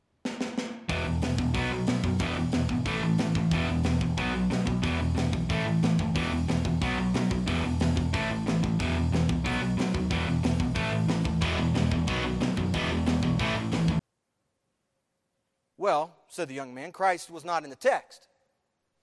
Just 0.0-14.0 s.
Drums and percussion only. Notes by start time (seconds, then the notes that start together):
0.25 snare
0.41 snare
0.58 snare
0.89 kick, open hi-hat
1.22 snare, open hi-hat
1.38 kick
1.54 kick, open hi-hat
1.87 snare, open hi-hat
2.04 kick
2.19 kick, open hi-hat
2.52 snare, open hi-hat
2.69 kick
2.86 kick, open hi-hat
3.18 snare, open hi-hat
3.35 kick
3.51 kick, open hi-hat
3.84 snare, open hi-hat
4.01 kick
4.18 kick, open hi-hat
4.51 snare, open hi-hat
4.67 kick
4.83 kick, open hi-hat
5.17 snare, open hi-hat
5.33 kick
5.50 kick, open hi-hat
5.83 snare, open hi-hat
5.99 kick
6.16 kick, open hi-hat
6.49 snare, open hi-hat
6.65 kick
6.82 kick, open hi-hat
7.14 snare, open hi-hat
7.31 kick
7.47 kick, open hi-hat
7.80 snare, open hi-hat
7.97 kick
8.14 kick, open hi-hat
8.47 snare, open hi-hat
8.64 kick
8.80 kick, open hi-hat
9.13 snare, open hi-hat
9.29 kick
9.46 kick, open hi-hat
9.79 snare, open hi-hat
9.95 kick
10.11 kick, open hi-hat
10.44 snare, open hi-hat
10.60 kick
10.75 kick, open hi-hat
11.08 snare, open hi-hat
11.25 kick
11.41 kick, open hi-hat
11.75 snare, open hi-hat
11.92 kick
12.07 kick, open hi-hat
12.41 snare, open hi-hat
12.57 kick
12.74 kick, open hi-hat
13.06 snare, open hi-hat
13.23 kick
13.39 kick, open hi-hat
13.72 snare, open hi-hat
13.88 kick